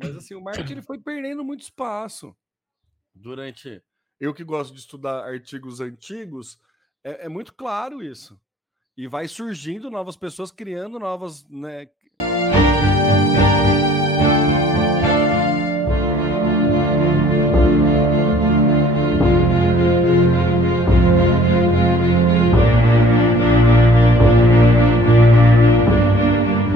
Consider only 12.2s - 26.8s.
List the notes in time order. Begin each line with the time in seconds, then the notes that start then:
Already playing: F3 A#3 D4 F4 D5 F5
12.52 G1 G2 D3 G3 A#3 D4 G4 A#4 G5, taiko
12.81 G1 G2 D4 G4
13.09 G1 G2 D4
13.36 G1 G2 D4 A#4, taiko
13.63 G1 G2 D4 G4
14.19 D2 F3 A3 D4 F4 A4 D5
14.47 D2 D4 F4
14.74 D2 D4
15.02 D2 D4 A4 F5
15.30 D2 D4 F4
15.85 D2 F3 A3 D4 F4 D5, taiko
16.15 A3 F4
16.42 A3 F4
16.69 D2 A3 F4
16.98 A3 F4
17.13 taiko
17.27 A3 F4
17.53 D2 A3 F4, taiko
17.82 A3 F4
18.09 A3 F4
18.37 D2 A3 F4
18.65 A3 F4
18.92 A3 F4
19.19 F1 F2 F3 G#3 F4 C5, taiko
19.48 G#3 F4
19.76 G#3 F4
20.03 F1 F2 G#3 F4
20.31 G#3 F4
20.59 G#3 F4
20.86 F1 F2 G#3 F4, taiko
21.15 G#3 F4
21.43 G#3 F4
21.70 F1 F2 G#3 F4
21.99 G#3 F4
22.26 G#3 F4
22.53 A#1 A#2 F3 A#3 D4 F4 D5, taiko
22.82 A#3 D4
23.09 A#3 D4
23.37 A#1 A#2 A#3 D4
23.64 A#3 D4
23.92 A#3 D4
24.20 A#1 A#2 A#3 D4, taiko
24.48 A#3 D4
24.76 A#3 D4
25.03 A#1 A#2 A#3 D4
25.30 A#3 D4
25.58 A#3 D4
25.86 G1 G2 G3 A#3 D4, taiko
26.15 A#3 D4
26.43 A#3 D4
26.70 G1 G2 A#3 D4